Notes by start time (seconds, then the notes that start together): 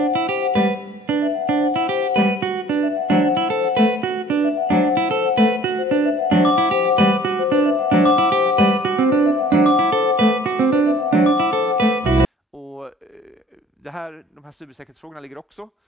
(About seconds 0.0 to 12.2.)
0.01 F#5
0.15 E4
0.28 G4 C5
0.41 F#5
0.55 G3 B4
1.09 D4 B4
1.22 E5
1.35 F#5
1.49 D4 C5
1.61 F#5
1.76 E4
1.89 G4 C5
2.02 F#5
2.16 G3 B4
2.42 F#4
2.69 D4 B4
2.83 E5
2.97 F#5
3.10 F#3 D4 C5
3.24 F#5
3.37 E4
3.50 A4 C5
3.64 F#5
3.77 A3 B4
4.03 F#4
4.30 D4 B4
4.44 E5
4.57 F#5
4.70 F#3 D4 C5
4.84 F#5
4.97 E4
5.11 A4 C5
5.25 F#5
5.38 A3 B4
5.64 F#4
5.78 C5
5.91 D4 B4
6.05 E5
6.19 F#5
6.31 F#3 D4 C5
6.45 F#5 D6
6.58 E4
6.71 G4 C5
6.85 F#5
6.98 G3 B4
7.25 F#4
7.39 C5
7.52 D4 B4
7.65 E5
7.79 F#5
7.91 F#3 D4 C5
8.05 F#5 D6
8.18 E4
8.32 G4 C5
8.45 F#5
8.58 G3 B4
8.85 F#4
8.99 C4 C5
9.12 D4 B4
9.26 E5
9.39 F#5
9.52 F#3 D4 C5
9.65 F#5 D6
9.79 E4
9.92 A4 C5
10.06 F#5
10.19 A3 B4
10.46 F#4
10.59 C4 C5
10.72 D4 B4
10.86 E5
10.99 F#5
11.12 F#3 D4 C5
11.25 F#5 D6
11.40 E4
11.53 A4 C5
11.66 F#5
11.80 A3 B4
12.06 C2 E4 F#4 B4 E5
12.19 F#4 C5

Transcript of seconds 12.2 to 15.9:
Och eh, det här, de här cybersäkerhetsfrågorna ligger också